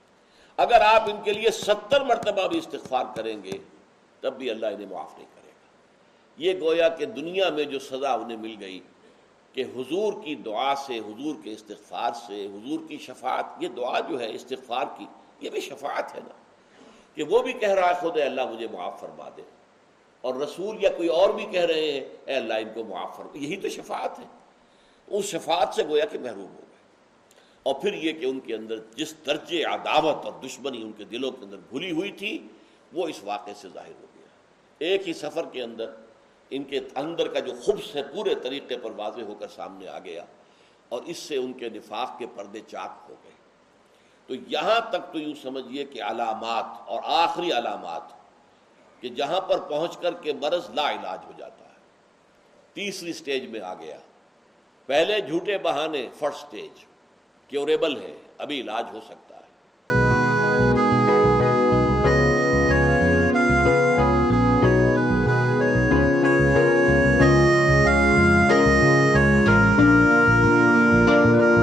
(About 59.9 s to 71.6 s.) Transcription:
Already playing: synth keys B2 D#4 F#4 G#4 B4, analog synth pad D#3 B3 G#4, clean electric guitar D#3 G#3, melodica B4
59.95 fretless electric bass B1
60.11 fretless electric bass B2, clean electric guitar F#4
60.43 clean electric guitar D#4
60.59 fretless electric bass B1
60.75 clean electric guitar G#3, melodica G#4, muted fretless electric bass stroke
60.91 fretless electric bass B2
61.07 synth keys D#4 F#4 G#4 B4, clean electric guitar F#4
61.24 fretless electric bass B1
61.40 fretless electric bass B2, synth keys D#4 F#4 G#4 B4, clean electric guitar D#4, melodica G#4
61.72 fretless electric bass B1, clean electric guitar G#3
61.88 fretless electric bass C2
62.04 fretless electric bass C#2, analog synth pad C#3 F4, synth keys C#3 C#4 F4 G#4 B4, clean electric guitar F3, melodica D#5
62.37 clean electric guitar B3
62.53 fretless electric bass C#2
62.69 fretless electric bass C#2, clean electric guitar G#4, melodica C#5
63.01 fretless electric bass F2, clean electric guitar C#4
63.33 clean electric guitar B3, melodica F5
63.49 fretless electric bass C#2
63.65 fretless electric bass C#3, synth keys C#4 F4 G#4 B4, clean electric guitar G#4
63.97 fretless electric bass C#2, synth keys C#4 F4 G#4 B4, clean electric guitar C#4, melodica G#4
64.30 fretless electric bass A#1, clean electric guitar B3, melodica G#4
64.62 fretless electric bass B1, synth keys B2 D#4 F#4 G#4 B4, analog synth pad D#3 G#4, clean electric guitar F#3, melodica C#5
64.94 clean electric guitar B3, melodica B4
65.10 fretless electric bass B1
65.26 fretless electric bass B2, clean electric guitar G#4, melodica B4
65.59 clean electric guitar D#4, melodica C#5
65.75 fretless electric bass B1
65.91 fretless electric bass C#2, analog synth pad C#3 F4, synth keys C#3 C#4 F4 G#4 B4, clean electric guitar F3
66.07 fretless electric bass C#3
66.23 synth keys C#4 F4 G#4 B4, clean electric guitar G#4, melodica C#5
66.39 fretless electric bass C#2
66.55 fretless electric bass C#3, synth keys C#4 F4 G#4 A#4, clean electric guitar C#4
66.88 fretless electric bass C#2, clean electric guitar B3
67.04 fretless electric bass C2
67.20 fretless electric bass C#2, synth keys C#3 C#4 F4 G#4 C#5, analog synth pad C#3 G#3 F4, clean electric guitar F3 G#4, melodica D#5
67.53 clean electric guitar G#3
67.68 fretless electric bass C#2
67.85 fretless electric bass C#2, clean electric guitar G#4, melodica F5
68.17 fretless electric bass F2, clean electric guitar G#3
68.49 analog polysynth F3 C#4 G#4, synth keys C#4 F4 G#4 A#4, clean electric guitar C#4, melodica D#5
68.66 fretless electric bass C#2
68.82 fretless electric bass C#3, clean electric guitar G#4
69.14 fretless electric bass C#2, clean electric guitar C#4, melodica C#5
69.46 fretless electric bass A1, analog polysynth F3 C#4 G#4, clean electric guitar G#3, melodica A#4
69.78 fretless electric bass A#1, synth keys A#2 D4 F4 A#4 D5, analog synth pad D3 A#3, clean electric guitar F3 F4
70.11 clean electric guitar A#3
70.27 fretless electric bass A#1
70.43 fretless electric bass A#2, clean electric guitar F4
70.75 clean electric guitar A#3
70.92 fretless electric bass A#1
71.07 analog polysynth F3 D4 A#4, clean electric guitar D4, synth keys D4 F4 A#4 D5
71.24 fretless electric bass A#2
71.33 melodica B4
71.40 clean electric guitar F4, melodica A#4
71.56 fretless electric bass A#1

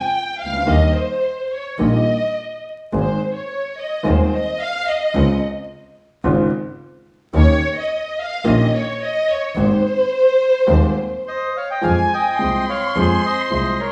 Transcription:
0.00 violin section G5
0.40 double bass C#2, violin section F5
0.46 upright piano C2
0.53 upright piano C#2
0.60 upright piano D2
0.66 double bass D#2, upright piano D#2 D#3 G3 A#3 G4, violin section D#5
0.95 violin section C5
1.52 violin section C#5
1.79 double bass A#1, upright piano A#1 A#2 D#3 G3 A#3 G4, violin section D#5
2.92 upright piano G#1 G#2 D#3 G#3 C4 G#4, double bass G#1, violin section C5
3.36 violin section C#5
3.78 violin section D#5
4.03 upright piano D#1 D#2 D#3 G#3 C4 G#4, double bass D#2, violin section C5
4.34 violin section D#5
4.60 violin section F5
4.88 violin section D#5
5.14 double bass C#2, upright piano C#2 C#3 G#3 C4 F4
6.24 upright piano G#1 G#2 C#3 G#3 C4 F4, double bass G#1
7.33 upright piano D#2 D#3 A#3 C#4 G4, double bass D#2, violin section C#5
7.77 violin section D#5
8.19 violin section F5
8.44 upright piano A#1 A#2 D#3 A#3 C#4 G4, double bass A#1, violin section D#5
8.75 violin section C#5
9.03 violin section D#5
9.30 violin section C#5
9.56 double bass G#1, upright piano G#1 G#2 D#3 G#3 C4 G4, violin section C5
10.67 upright piano D#1 D#2 D#3 G#3 C4 G4, double bass D#2
11.27 bandoneon C5 D#5
11.57 bandoneon C#5 F5
11.70 bandoneon D#5 G5
11.81 upright piano F2 F3 G#3 C4 G#4, double bass F2, bandoneon F5 G#5, violin section G#5
12.14 bandoneon D#5 G5
12.39 upright piano C2 C3 F3 G#3 C4 G#4, double bass C2, violin section C6
12.69 bandoneon C#5 F5
12.95 upright piano F2 F3 G#3 C4 G#4, double bass F2
13.00 bandoneon G#4 C5
13.26 bandoneon C5 D#5
13.50 upright piano C2 C3 F3 G#3 C4 G#4, double bass C2, bandoneon D#5
13.54 bandoneon C5
13.80 bandoneon A#4 C#5

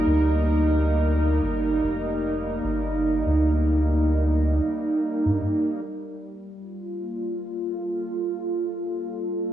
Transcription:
Already playing: analog synth pad G3 A#3 D#4 A#4
0.06 sub bass D2
1.43 sub bass G1
1.83 sub bass F1
2.63 sub bass G1
3.26 sub bass D2
5.26 sub bass G2
5.83 analog synth pad G3
6.59 analog synth pad F4
6.83 analog synth pad A#3
7.51 analog synth pad A4

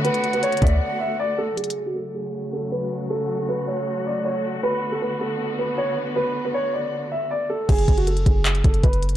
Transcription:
Already playing: 808-style bass D3, string section D3 A3 B3 F#4
0.05 grand piano B4, flute F#5, closed hi-hat
0.14 closed hi-hat
0.24 closed hi-hat
0.33 grand piano B4, closed hi-hat
0.43 grand piano C#5, closed hi-hat
0.52 closed hi-hat
0.57 closed hi-hat
0.62 808-style bass D2, grand piano D5, flute E5, kick, closed hi-hat
0.67 closed hi-hat
0.81 flute F#5
1.00 grand piano E5
1.19 grand piano D5
1.38 grand piano A4
1.57 string section C#3 F#3 A3 F#4, grand piano G#4, closed hi-hat
1.64 closed hi-hat
1.70 closed hi-hat
1.86 grand piano F#4
1.96 grand piano A4
2.15 grand piano G#4
2.53 grand piano A4
2.72 grand piano B4
3.10 grand piano A4
3.39 grand piano A4
3.49 grand piano B4
3.68 grand piano C#5
4.06 grand piano D5
4.25 grand piano C#5
4.63 string section D3 B3, grand piano B4
4.92 grand piano A4
5.02 grand piano B4
5.21 grand piano A4
5.59 grand piano B4
5.78 grand piano C#5
6.16 grand piano B4
6.45 grand piano B4
6.54 grand piano C#5
6.73 grand piano D5
7.12 grand piano E5
7.31 grand piano D5
7.50 grand piano A4
7.69 808-style bass F#1, grand piano G#4, kick, closed hi-hat, crash
7.78 closed hi-hat
7.88 808-style bass F#1, kick, closed hi-hat
7.97 grand piano F#4, closed hi-hat
8.07 grand piano A4, closed hi-hat
8.17 closed hi-hat
8.26 808-style bass F#1, grand piano G#4, kick, closed hi-hat
8.45 clap, closed hi-hat
8.55 closed hi-hat
8.64 808-style bass F#1, grand piano A4, kick, closed hi-hat
8.74 closed hi-hat
8.83 808-style bass F#1, grand piano B4, kick, closed hi-hat
8.93 closed hi-hat
9.03 closed hi-hat
9.09 closed hi-hat

